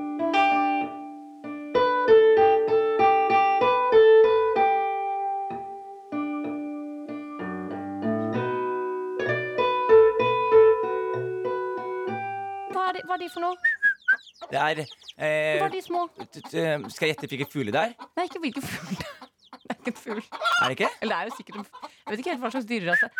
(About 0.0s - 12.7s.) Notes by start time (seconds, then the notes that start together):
Already playing: E2 D4 G4
0.19 E4
0.33 G4
0.51 D4
0.81 E2
1.44 D4
1.74 E2 B4
2.08 A4
2.37 G4
2.67 E2 A4
2.99 G4
3.30 G4
3.61 E2 B4
3.92 A4
4.24 B4
4.55 E2 G4
5.50 E2
6.12 D4
6.44 E2
7.08 D4
7.39 F#2
7.71 G2
8.02 A2
8.32 B2 B3 D#4 F#4 B4
9.19 C#5
9.26 B2 D5
9.58 B4
9.89 A4
10.19 B2 B4
10.52 A4
10.83 F#4
11.13 B2
11.45 B4
11.77 F#4
12.07 A2 G4
12.70 G4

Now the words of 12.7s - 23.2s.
Hva er de, hva er de for noe? Det er eh, Hva er de små? Skal jeg gjette hvilken fugl det er? Nei, ikke hvilken fugl. Det er ikke en fugl. Er det ikke? Eller det er jo sikkert en Jeg vet ikke helt hva slags dyrerase.